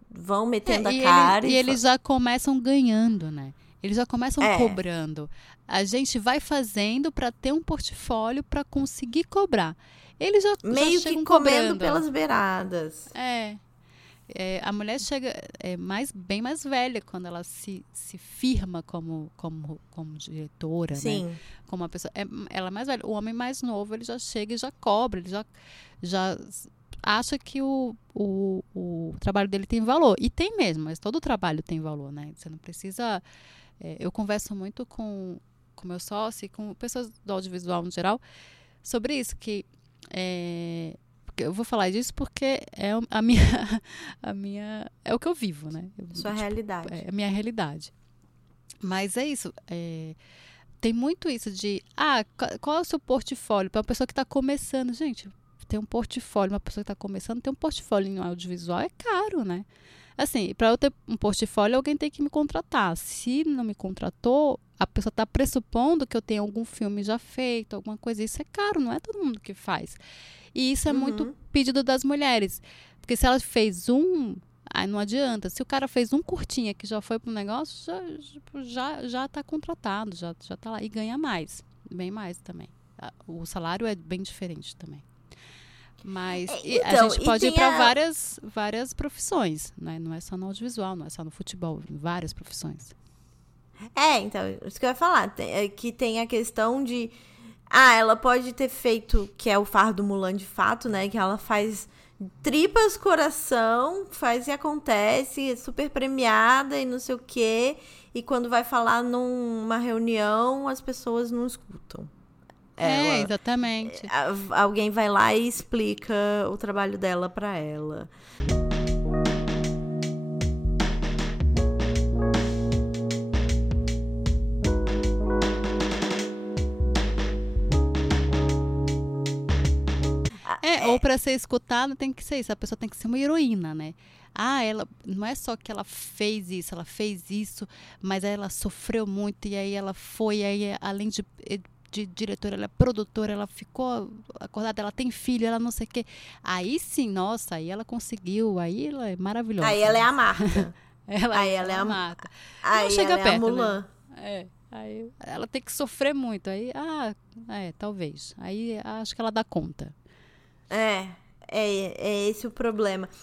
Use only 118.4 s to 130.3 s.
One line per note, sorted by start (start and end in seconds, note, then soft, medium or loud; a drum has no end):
118.47 118.84 D#1 medium
118.47 119.03 D#3 medium
118.47 119.04 A#3 medium
118.47 119.05 F#4 medium
118.47 kick loud
118.47 closed hi-hat medium
118.51 119.05 D#5 medium
118.71 snare soft
118.87 119.83 D#1 medium
118.87 closed hi-hat medium
119.05 121.51 D#3 medium
119.05 121.52 A#3 medium
119.11 121.53 F#4 medium
119.11 121.55 D#5 medium
119.25 snare loud
119.25 closed hi-hat medium
119.48 snare medium
119.64 closed hi-hat medium
120.03 closed hi-hat medium
120.41 kick medium
120.41 closed hi-hat medium
120.64 120.82 F#1 medium
120.80 121.37 D#1 loud
120.80 snare loud
120.80 closed hi-hat medium
121.02 snare soft
121.19 snare soft
121.19 closed hi-hat medium
121.40 121.55 C#2 loud
121.40 kick medium
121.54 121.92 A#1 medium
121.54 122.11 A#2 medium
121.54 122.12 A#3 medium
121.54 122.12 G#4 medium
121.54 kick loud
121.54 closed hi-hat medium
121.59 122.13 C#5 medium
121.80 snare soft
121.95 122.90 A#1 medium
121.95 closed hi-hat medium
122.12 124.58 A#2 medium
122.12 124.60 A#3 medium
122.19 124.61 G#4 medium
122.19 124.63 C#5 loud
122.34 snare loud
122.34 open hi-hat medium
122.72 kick medium
122.72 closed hi-hat medium
122.94 closed hi-hat soft
123.11 closed hi-hat medium
123.33 123.47 A#1 medium
123.33 snare soft
123.49 124.23 A#1 medium
123.49 closed hi-hat medium
123.71 kick medium
123.88 closed hi-hat medium
124.26 124.61 G#1 loud
124.26 kick medium
124.26 closed hi-hat medium
124.63 124.99 G#1 medium
124.63 125.19 G#3 medium
124.63 125.20 D#4 medium
124.63 125.20 F#4 medium
124.63 kick loud
124.63 closed hi-hat medium
124.67 125.21 B4 loud
124.87 snare soft
125.03 125.98 G#1 medium
125.03 closed hi-hat medium
125.21 127.66 G#3 medium
125.21 127.68 D#4 medium
125.27 127.69 F#4 medium
125.27 127.71 B4 loud
125.42 snare loud
125.42 closed hi-hat medium
125.64 snare soft
125.80 snare medium
125.80 closed hi-hat medium
125.91 snare medium
125.91 closed hi-hat medium
126.02 snare medium
126.02 closed hi-hat medium
126.11 snare medium
126.11 closed hi-hat medium
126.19 closed hi-hat medium
126.57 kick medium
126.57 closed hi-hat medium
126.80 126.97 B1 medium
126.95 127.52 G#1 loud
126.95 snare loud
126.95 closed hi-hat medium
127.18 snare soft
127.56 127.70 F#1 loud
127.70 128.07 C#2 medium
127.70 128.26 C#3 medium
127.70 128.27 C#4 medium
127.70 128.28 D#4 medium
127.70 kick loud
127.70 closed hi-hat medium
127.74 128.28 G#4 loud
127.95 snare soft
128.10 129.06 C#2 medium
128.10 snare loud
128.10 closed hi-hat medium
128.28 129.97 C#3 medium
128.28 129.99 C#4 medium
128.33 130.00 D#4 medium
128.33 snare medium
128.37 130.02 G#4 medium
128.49 closed hi-hat medium
128.88 closed hi-hat medium
129.26 closed hi-hat medium
129.49 129.63 C#2 medium
129.49 snare soft
129.65 130.29 C#2 medium
129.65 kick loud
129.65 closed hi-hat medium
129.88 snare soft
130.00 130.29 C#3 medium
130.00 130.29 C#4 medium
130.00 130.29 D#4 medium
130.00 closed hi-hat medium
130.05 130.29 G#4 medium
130.25 kick loud
130.25 closed hi-hat medium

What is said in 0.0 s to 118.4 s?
Vão metendo É, e a cara. ele- e fa- eles já começam ganhando, né? Eles já começam É. cobrando. A gente vai fazendo para ter um portfólio para conseguir cobrar. Eles já, já meio chegam que comendo cobrando. pelas beiradas. É. É, a mulher chega é mais bem mais velha quando ela se, se firma como, como, como diretora, né? Sim. como uma pessoa. É, ela é mais velha. O homem mais novo, ele já chega e já cobra, ele já, já acha que o, o, o trabalho dele tem valor. E tem mesmo, mas todo trabalho tem valor, né? Você não precisa. é, eu converso muito com com meu sócio e com pessoas do audiovisual no geral sobre isso, que é, eu vou falar disso porque é a minha, a minha é o que eu vivo, né? Eu, Sua tipo, realidade. é a minha realidade. Mas é isso. é, tem muito isso de, ah, qual, qual é o seu portfólio? Para uma pessoa que está começando, gente, tem um portfólio, uma pessoa que está começando, tem um portfólio em audiovisual, é caro, né? Assim, para eu ter um portfólio, alguém tem que me contratar. Se não me contratou, a pessoa está pressupondo que eu tenho algum filme já feito, alguma coisa. Isso é caro, não é todo mundo que faz. E isso é Uhum. muito pedido das mulheres. Porque se ela fez um, aí não adianta. Se o cara fez um curtinha que já foi pro negócio, já, tipo, já, já tá contratado, já, já tá lá. E ganha mais. Bem mais também. O salário é bem diferente também. Mas É, e a então, gente pode ir para a- várias, várias profissões, né? Não é só no audiovisual, não é só no futebol, em várias profissões. É, então, isso que eu ia falar. tem- é que tem a questão de. Ah, ela pode ter feito, que é o fardo Mulan de fato, né? Que ela faz tripas coração, faz e acontece, é super premiada e não sei o quê. E quando vai falar numa reunião, as pessoas não escutam. É, Ela- exatamente. A- Alguém vai lá e explica o trabalho dela pra ela.